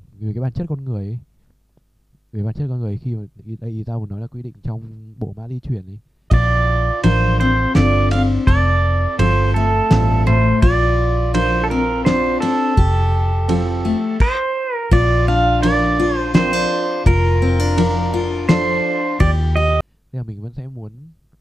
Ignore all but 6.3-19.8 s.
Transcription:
6.31 6.89 A#1 medium
6.31 6.96 A#2 medium
6.31 8.48 F4 medium
6.31 7.00 D5 medium
6.31 kick loud
6.31 ride medium
7.03 7.65 A1 medium
7.03 7.68 F3 medium
7.03 7.50 D4 medium
7.03 7.51 F4 medium
7.03 7.51 A#4 medium
7.03 7.39 C5 medium
7.03 ride medium
7.40 8.12 C4 medium
7.40 7.75 C5 medium
7.75 8.37 G1 medium
7.75 8.40 F2 medium
7.75 8.22 D4 medium
7.75 8.44 D4 medium
7.75 8.22 F4 medium
7.75 8.22 A4 medium
7.75 8.11 D5 medium
7.75 snare medium
7.75 ride soft
8.11 9.56 C4 medium
8.11 8.21 F5 medium
8.11 ride medium
8.47 9.05 F1 medium
8.47 9.12 F2 medium
8.47 10.59 A4 medium
8.47 9.21 D5 loud
8.47 kick loud
8.47 ride medium
9.18 9.80 G1 medium
9.18 9.84 F3 medium
9.18 9.65 C4 medium
9.18 9.66 F4 medium
9.18 9.66 A4 medium
9.18 9.56 C5 medium
9.18 ride medium
9.54 10.59 A3 medium
9.54 10.22 A4 medium
9.90 10.52 A1 medium
9.90 10.26 G2 medium
9.90 10.37 C4 medium
9.90 10.37 F4 medium
9.90 10.37 A4 medium
9.90 snare medium
9.90 ride medium
10.27 10.62 A2 medium
10.27 10.60 C5 medium
10.62 12.36 A#1 medium
10.62 11.27 A#2 medium
10.62 12.78 F4 medium
10.62 11.34 D5 medium
10.62 kick loud
10.62 ride medium
11.34 11.98 F3 medium
11.34 11.81 D4 medium
11.34 11.81 F4 medium
11.34 11.81 A#4 medium
11.34 11.64 C5 medium
11.34 ride medium
11.64 11.70 A4 medium
11.70 12.42 C4 medium
11.70 12.05 A#4 medium
12.05 12.70 F2 medium
12.05 12.52 D4 medium
12.05 12.74 D4 medium
12.05 12.52 F4 medium
12.05 12.40 C5 medium
12.05 12.52 C5 medium
12.05 snare medium
12.05 ride soft
12.40 12.74 C4 medium
12.40 14.52 A4 medium
12.40 ride medium
12.77 13.93 F1 medium
12.77 13.42 F2 medium
12.77 14.16 G4 medium
12.77 kick medium
12.77 ride medium
13.48 14.13 F3 medium
13.48 13.95 C4 medium
13.48 13.96 F4 medium
13.48 13.96 A4 medium
13.48 ride medium
13.85 14.16 A3 medium
14.20 14.76 C5 medium
14.20 kick medium
14.20 crash medium
14.76 14.95 A#4 medium
14.91 16.65 A#1 medium
14.91 15.56 A#2 medium
14.91 15.99 F4 medium
14.91 15.26 D5 medium
14.91 kick loud
14.91 ride medium
15.28 16.34 D4 medium
15.28 15.61 F5 medium
15.63 16.28 F3 medium
15.63 16.10 D4 medium
15.63 16.10 F4 medium
15.63 16.10 A#4 medium
15.63 16.18 D5 medium
15.63 ride medium
16.00 17.06 F4 medium
16.18 16.35 C5 medium
16.34 16.99 F3 medium
16.34 16.53 C4 medium
16.34 16.81 D4 medium
16.34 16.81 F4 medium
16.34 16.81 A#4 medium
16.34 17.02 C5 medium
16.34 snare medium
16.34 ride medium
16.53 17.06 D4 soft
17.06 18.79 F1 medium
17.06 17.71 A#2 medium
17.06 18.12 F4 medium
17.06 18.45 A#4 medium
17.06 kick loud
17.06 ride medium
17.42 17.59 C4 medium
17.59 18.48 D4 soft
17.77 18.42 F3 medium
17.77 18.24 D4 medium
17.77 18.24 F4 medium
17.77 18.24 A#4 medium
17.77 ride medium
18.14 19.20 F4 medium
18.49 19.13 F3 medium
18.49 18.95 D4 medium
18.49 19.16 D4 medium
18.49 18.96 F4 medium
18.49 18.96 A4 medium
18.49 19.22 C5 medium
18.49 snare medium
18.49 ride medium
19.20 19.81 D#2 medium
19.20 19.81 D#3 medium
19.20 19.56 G4 medium
19.20 19.30 D5 loud
19.20 kick loud
19.20 ride medium
19.56 19.81 G4 medium
19.56 19.81 D#5 medium

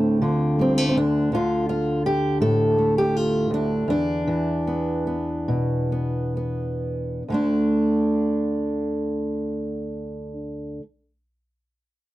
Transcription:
0.00 0.95 D2 medium
0.00 0.21 A2 medium
0.00 0.20 D3 medium
0.00 0.59 A3 soft
0.00 0.60 C4 soft
0.22 1.32 D3 medium
0.22 0.92 F4 soft
0.59 0.78 G3 soft
0.59 0.87 C4 medium
0.78 0.96 A3 soft
0.89 0.96 C4 medium
0.96 3.49 D2 medium
0.96 1.33 D4 medium
1.33 4.27 D3 medium
1.33 1.68 F4 medium
1.69 2.05 F4 medium
2.06 2.41 G4 medium
2.41 3.89 A2 medium
2.41 2.96 A4 medium
2.78 3.89 A3 soft
2.98 3.16 G4 medium
3.16 3.52 F4 medium
3.51 3.87 D2 medium
3.51 3.89 D4 medium
3.88 7.21 E2 medium
3.88 7.28 D4 medium
4.27 7.22 E3 medium
4.67 5.06 B3 soft
5.07 5.91 B3 soft
5.48 7.22 B2 soft
5.92 6.36 B3 soft
6.37 7.23 B3 soft
7.28 10.78 D2 soft
7.28 10.80 D3 soft
7.28 10.82 A3 soft
7.34 10.32 D4 medium

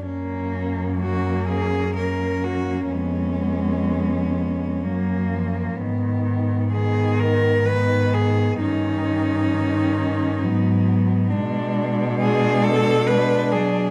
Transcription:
0.04 2.88 F#2 soft
0.04 0.98 A#3 soft
0.04 0.99 C#4 soft
1.00 1.95 A#3 soft
1.00 1.95 C#4 soft
1.00 1.46 F#4 medium
1.49 1.96 G#4 medium
1.96 2.94 A#3 soft
1.96 2.92 C#4 soft
1.96 2.46 A#4 medium
2.44 2.89 F#4 medium
2.89 4.87 F2 soft
2.89 4.86 G#3 soft
2.89 4.84 B3 soft
2.89 5.75 C#4 medium
4.84 5.79 F#2 soft
4.84 5.33 F#3 soft
4.84 5.78 A#3 soft
5.34 5.82 F3 soft
5.77 8.56 G#2 medium
5.77 6.73 D#3 soft
5.77 6.72 B3 soft
6.72 7.66 D#3 medium
6.72 7.66 B3 medium
6.72 7.21 G#4 medium
7.20 7.67 A#4 medium
7.65 8.59 D#3 medium
7.65 8.15 B4 medium
7.69 8.60 B3 medium
8.14 8.60 G#4 medium
8.60 10.43 G2 medium
8.60 9.49 D#3 soft
8.60 10.46 C#4 medium
8.60 11.28 D#4 medium
9.51 10.43 D#3 medium
10.41 11.33 G#2 medium
10.41 11.31 F#3 medium
10.41 11.31 B3 medium
11.30 13.91 B2 medium
11.30 12.19 G#3 medium
11.30 12.19 D4 medium
12.20 13.06 G#3 medium
12.20 13.06 D4 medium
12.20 12.65 G#4 medium
12.63 13.09 A4 loud
13.07 13.54 G#3 medium
13.07 13.91 D4 medium
13.07 13.53 B4 medium
13.52 13.91 F#3 soft
13.52 13.91 G#4 medium

